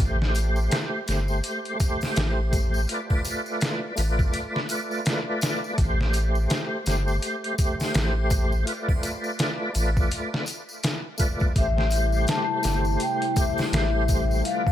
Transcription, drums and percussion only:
0.22 snare soft
0.35 closed hi-hat medium
0.35 tambourine medium
0.56 tambourine soft
0.71 snare loud
0.71 closed hi-hat medium
0.71 tambourine soft
1.07 snare soft
1.07 closed hi-hat medium
1.07 tambourine medium
1.28 tambourine soft
1.43 closed hi-hat medium
1.43 tambourine soft
1.65 closed hi-hat soft
1.80 kick medium
1.80 closed hi-hat medium
1.80 tambourine medium
2.01 snare soft
2.01 tambourine soft
2.01 triangle medium
2.15 snare loud
2.15 closed hi-hat medium
2.15 tambourine soft
2.53 kick medium
2.53 closed hi-hat medium
2.53 tambourine medium
2.74 tambourine medium
2.87 closed hi-hat medium
2.87 tambourine soft
3.10 kick medium
3.10 triangle medium
3.25 closed hi-hat medium
3.25 tambourine loud
3.46 tambourine soft
3.61 snare loud
3.61 closed hi-hat medium
3.61 tambourine soft
3.97 closed hi-hat medium
3.97 tambourine medium
3.97 triangle medium
4.19 kick loud
4.19 tambourine medium
4.33 closed hi-hat medium
4.33 tambourine soft
4.56 snare soft
4.69 closed hi-hat medium
4.69 tambourine medium
4.91 tambourine soft
5.05 snare loud
5.05 closed hi-hat medium
5.05 tambourine soft
5.41 snare loud
5.41 closed hi-hat medium
5.41 tambourine medium
5.64 tambourine soft
5.78 kick loud
5.78 closed hi-hat medium
5.78 tambourine soft
6.01 snare soft
6.13 closed hi-hat medium
6.13 tambourine medium
6.35 tambourine soft
6.50 snare loud
6.50 closed hi-hat medium
6.50 tambourine soft
6.86 snare soft
6.86 closed hi-hat medium
6.86 tambourine medium
7.08 tambourine soft
7.22 closed hi-hat medium
7.22 tambourine soft
7.44 closed hi-hat soft
7.58 kick medium
7.58 closed hi-hat medium
7.58 tambourine loud
7.80 snare soft
7.80 tambourine soft
7.80 triangle medium
7.94 snare loud
7.94 closed hi-hat medium
7.94 tambourine soft
8.30 kick medium
8.30 closed hi-hat medium
8.30 tambourine medium
8.52 tambourine soft
8.67 closed hi-hat medium
8.67 tambourine soft
8.89 kick medium
8.89 triangle medium
9.03 closed hi-hat medium
9.03 tambourine medium
9.24 tambourine medium
9.39 snare loud
9.39 closed hi-hat medium
9.39 tambourine soft
9.74 closed hi-hat medium
9.74 tambourine medium
9.74 triangle medium
9.97 kick medium
9.97 tambourine medium
10.11 closed hi-hat medium
10.11 tambourine soft
10.34 snare soft
10.46 closed hi-hat medium
10.46 tambourine medium
10.69 tambourine soft
10.83 snare loud
10.83 closed hi-hat medium
10.83 tambourine soft
11.18 kick medium
11.18 closed hi-hat medium
11.18 tambourine medium
11.40 kick medium
11.40 tambourine soft
11.55 kick loud
11.55 closed hi-hat medium
11.55 tambourine soft
11.78 snare soft
11.90 closed hi-hat medium
11.90 tambourine medium
12.12 tambourine soft
12.27 snare loud
12.27 closed hi-hat medium
12.27 tambourine soft
12.63 snare soft
12.63 closed hi-hat medium
12.63 tambourine medium
12.85 tambourine soft
13.00 closed hi-hat medium
13.00 tambourine soft
13.22 closed hi-hat soft
13.36 kick medium
13.36 closed hi-hat medium
13.36 tambourine medium
13.58 snare soft
13.58 tambourine soft
13.58 triangle medium
13.73 snare loud
13.73 closed hi-hat medium
13.73 tambourine soft
14.08 kick medium
14.08 closed hi-hat medium
14.08 tambourine medium
14.31 tambourine soft
14.44 closed hi-hat medium
14.44 tambourine soft
14.67 kick medium
14.67 triangle medium

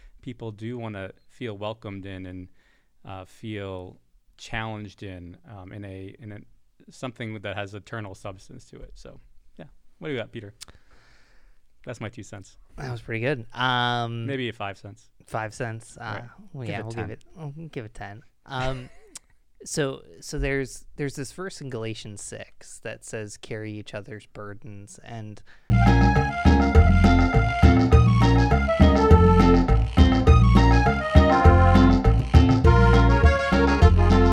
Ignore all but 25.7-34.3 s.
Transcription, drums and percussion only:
25.71 high conga medium
25.86 bombo rim medium
25.86 cowbell medium
25.86 high conga medium
25.86 short guiro medium
26.01 bombo rim medium
26.01 high conga medium
26.01 short guiro medium
26.16 bombo rim medium
26.16 cowbell medium
26.16 high conga soft
26.16 low conga medium
26.16 long guiro medium
26.45 bombo low medium
26.45 bombo rim medium
26.45 cowbell medium
26.45 high conga medium
26.45 low timbale medium
26.45 short guiro medium
26.60 bombo rim medium
26.60 short guiro medium
26.74 bombo low medium
26.74 bombo rim medium
26.74 cowbell loud
26.74 high conga soft
26.74 long guiro medium
26.89 high conga medium
27.04 bombo rim medium
27.04 cowbell medium
27.04 high conga loud
27.04 short guiro medium
27.19 bombo rim medium
27.19 short guiro medium
27.33 bombo rim medium
27.33 cowbell medium
27.33 high conga soft
27.33 low conga medium
27.33 long guiro medium
27.63 bombo low medium
27.63 bombo rim medium
27.63 cowbell medium
27.63 high conga medium
27.63 short guiro medium
27.77 bombo rim medium
27.77 short guiro medium
27.92 bombo low medium
27.92 bombo rim medium
27.92 cowbell loud
27.92 high conga soft
27.92 long guiro medium
28.06 high conga medium
28.21 bombo rim medium
28.21 cowbell medium
28.21 high conga medium
28.21 short guiro medium
28.36 bombo rim medium
28.36 short guiro medium
28.51 bombo rim medium
28.51 cowbell medium
28.51 high conga soft
28.51 low conga medium
28.51 long guiro medium
28.80 bombo low medium
28.80 bombo rim medium
28.80 cowbell medium
28.80 high conga medium
28.80 low timbale medium
28.80 short guiro medium
28.95 bombo rim medium
28.95 short guiro medium
29.10 bombo low medium
29.10 bombo rim medium
29.10 cowbell loud
29.10 high conga soft
29.10 long guiro medium
29.25 high conga medium
29.39 bombo rim medium
29.39 cowbell medium
29.39 high conga loud
29.39 short guiro medium
29.54 bombo rim medium
29.54 short guiro medium
29.68 bombo rim medium
29.68 cowbell medium
29.68 high conga soft
29.68 low conga medium
29.68 long guiro medium
29.97 bombo low medium
29.97 bombo rim medium
29.97 cowbell medium
29.97 high conga medium
29.97 low timbale medium
29.97 short guiro medium
30.12 bombo rim medium
30.12 short guiro medium
30.27 bombo low medium
30.27 bombo rim medium
30.27 cowbell loud
30.27 high conga soft
30.27 long guiro medium
30.42 high conga medium
30.55 bombo rim medium
30.55 cowbell medium
30.55 high conga medium
30.55 short guiro medium
30.71 bombo rim medium
30.71 short guiro medium
30.86 bombo rim medium
30.86 cowbell medium
30.86 high conga soft
30.86 low conga medium
30.86 long guiro medium
31.15 bombo low medium
31.15 bombo rim medium
31.15 cowbell medium
31.15 high conga medium
31.15 short guiro medium
31.30 bombo rim medium
31.30 short guiro medium
31.44 bombo low medium
31.44 bombo rim medium
31.44 cowbell loud
31.44 high conga soft
31.44 long guiro medium
31.74 bombo rim medium
31.74 cowbell medium
31.74 high conga loud
31.74 short guiro medium
31.90 bombo rim medium
31.90 short guiro medium
32.04 bombo rim medium
32.04 cowbell medium
32.04 long guiro medium
32.19 low conga medium
32.34 bombo low medium
32.34 bombo rim medium
32.34 cowbell medium
32.34 low conga medium
32.34 short guiro medium
32.49 bombo rim medium
32.49 low conga medium
32.49 short guiro medium
32.64 bombo low medium
32.64 cowbell loud
32.64 long guiro medium
32.78 high conga medium
32.93 bombo rim medium
32.93 cowbell medium
32.93 high conga medium
32.93 short guiro medium
33.09 short guiro medium
33.23 bombo low medium
33.23 cowbell medium
33.23 long guiro medium
33.52 bombo rim medium
33.52 cowbell medium
33.52 high conga medium
33.52 short guiro medium
33.67 bombo rim medium
33.67 short guiro medium
33.82 bombo low medium
33.82 cowbell loud
33.82 long guiro medium
34.10 bombo rim medium
34.10 cowbell medium
34.10 high conga medium
34.10 short guiro medium
34.25 short guiro medium

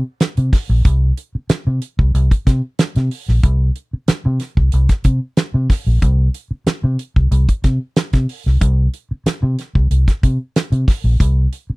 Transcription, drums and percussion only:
0.20 snare loud
0.20 closed hi-hat medium
0.37 closed hi-hat medium
0.53 kick loud
0.53 snare soft
0.53 open hi-hat medium
0.85 kick loud
0.85 closed hi-hat medium
1.17 closed hi-hat medium
1.50 snare loud
1.50 closed hi-hat loud
1.82 closed hi-hat medium
1.99 kick medium
2.15 closed hi-hat medium
2.31 kick medium
2.31 closed hi-hat medium
2.47 kick loud
2.47 snare soft
2.47 closed hi-hat medium
2.79 snare loud
2.79 closed hi-hat medium
2.96 snare soft
2.96 closed hi-hat soft
3.11 open hi-hat medium
3.28 snare soft
3.43 kick loud
3.43 closed hi-hat medium
3.76 closed hi-hat medium
4.08 snare loud
4.08 closed hi-hat medium
4.40 snare soft
4.40 closed hi-hat medium
4.57 kick medium
4.72 closed hi-hat medium
4.89 kick medium
4.89 snare soft
4.89 closed hi-hat medium
5.04 kick medium
5.04 closed hi-hat medium
5.37 snare loud
5.37 closed hi-hat medium
5.70 kick loud
5.70 snare soft
5.70 open hi-hat medium
6.02 kick loud
6.02 closed hi-hat medium
6.34 closed hi-hat medium
6.67 snare loud
6.67 closed hi-hat medium
6.99 closed hi-hat medium
7.16 kick medium
7.32 closed hi-hat medium
7.49 kick medium
7.49 closed hi-hat medium
7.64 kick loud
7.64 snare soft
7.64 closed hi-hat medium
7.96 snare loud
7.96 closed hi-hat medium
8.13 kick medium
8.13 snare soft
8.13 closed hi-hat medium
8.29 open hi-hat medium
8.47 snare soft
8.61 kick loud
8.61 closed hi-hat medium
8.94 closed hi-hat medium
9.26 snare loud
9.26 closed hi-hat loud
9.59 snare soft
9.59 closed hi-hat medium
9.75 kick medium
9.91 closed hi-hat medium
10.08 kick medium
10.08 snare soft
10.08 closed hi-hat medium
10.23 kick loud
10.23 closed hi-hat medium
10.56 snare loud
10.56 closed hi-hat medium
10.72 closed hi-hat medium
10.88 kick loud
10.88 snare soft
10.88 open hi-hat medium
11.20 kick loud
11.20 closed hi-hat medium
11.53 closed hi-hat medium

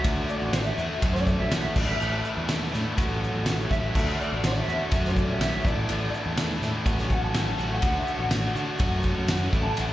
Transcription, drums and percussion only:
0.04 kick loud
0.04 ride bell medium
0.04 shaker medium
0.29 shaker medium
0.53 snare loud
0.53 ride bell medium
0.53 shaker loud
0.78 shaker medium
1.02 kick loud
1.02 ride bell medium
1.02 shaker medium
1.15 snare soft
1.27 kick medium
1.27 shaker medium
1.51 snare loud
1.51 ride bell medium
1.51 shaker loud
1.76 kick loud
1.76 crash loud
1.76 shaker medium
2.00 shaker loud
2.25 shaker medium
2.49 snare loud
2.49 ride bell medium
2.49 shaker loud
2.74 snare soft
2.74 shaker medium
2.98 kick loud
2.98 ride bell medium
2.98 shaker loud
3.24 shaker medium
3.46 snare loud
3.46 ride bell medium
3.46 shaker loud
3.71 kick medium
3.71 shaker medium
3.95 kick loud
3.95 crash loud
3.95 shaker loud
4.21 shaker medium
4.44 snare loud
4.44 ride bell medium
4.44 shaker loud
4.69 shaker medium
4.92 kick loud
4.92 ride bell medium
4.92 shaker loud
5.05 snare soft
5.17 kick medium
5.17 shaker medium
5.41 snare loud
5.41 ride bell medium
5.41 shaker loud
5.65 kick loud
5.65 shaker medium
5.89 ride bell medium
5.89 shaker medium
6.14 shaker medium
6.37 snare loud
6.37 ride bell medium
6.37 shaker loud
6.62 snare soft
6.62 shaker medium
6.86 kick loud
6.86 ride bell medium
6.86 shaker medium
6.98 snare soft
7.10 kick medium
7.10 shaker medium
7.34 snare loud
7.34 ride bell medium
7.34 shaker loud
7.59 shaker medium
7.82 kick loud
7.82 ride bell medium
7.82 shaker medium
8.07 shaker medium
8.31 snare loud
8.31 ride bell medium
8.31 shaker loud
8.56 shaker medium
8.79 kick loud
8.79 ride bell medium
8.79 shaker loud
9.03 kick medium
9.03 shaker medium
9.28 snare loud
9.28 ride bell medium
9.28 shaker loud
9.53 kick loud
9.53 shaker medium
9.77 ride bell medium
9.77 shaker loud

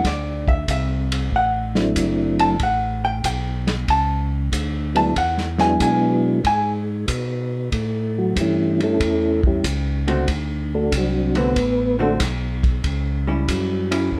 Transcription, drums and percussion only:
0.04 kick soft
0.04 snare soft
0.04 ride medium
0.48 kick soft
0.68 kick soft
0.68 hi-hat pedal medium
0.68 ride medium
1.12 ride medium
1.32 kick soft
1.75 snare soft
1.96 kick soft
1.96 hi-hat pedal medium
1.96 ride medium
2.39 ride soft
2.60 kick soft
2.60 ride medium
3.24 kick soft
3.24 hi-hat pedal medium
3.24 ride medium
3.67 snare soft
3.67 ride soft
3.88 kick soft
3.88 ride medium
4.52 kick soft
4.52 hi-hat pedal medium
4.52 ride medium
4.96 ride soft
5.16 kick soft
5.16 ride medium
5.38 snare soft
5.58 snare soft
5.80 kick soft
5.80 hi-hat pedal medium
5.80 ride medium
6.44 kick soft
6.44 ride medium
7.08 kick soft
7.08 hi-hat pedal medium
7.08 ride medium
7.72 kick soft
7.72 ride medium
8.36 kick soft
8.36 hi-hat pedal medium
8.36 ride medium
8.80 ride soft
9.00 kick soft
9.00 ride medium
9.43 kick medium
9.64 kick soft
9.64 hi-hat pedal medium
9.64 ride medium
10.08 ride soft
10.28 kick soft
10.28 ride medium
10.92 kick soft
10.92 hi-hat pedal soft
10.92 ride medium
11.35 ride soft
11.56 kick soft
11.56 ride medium
12.20 kick soft
12.20 snare soft
12.20 hi-hat pedal medium
12.20 ride medium
12.63 kick soft
12.63 ride soft
12.84 kick soft
12.84 ride medium
13.48 kick soft
13.48 hi-hat pedal medium
13.48 ride medium
13.92 ride medium
14.12 kick soft

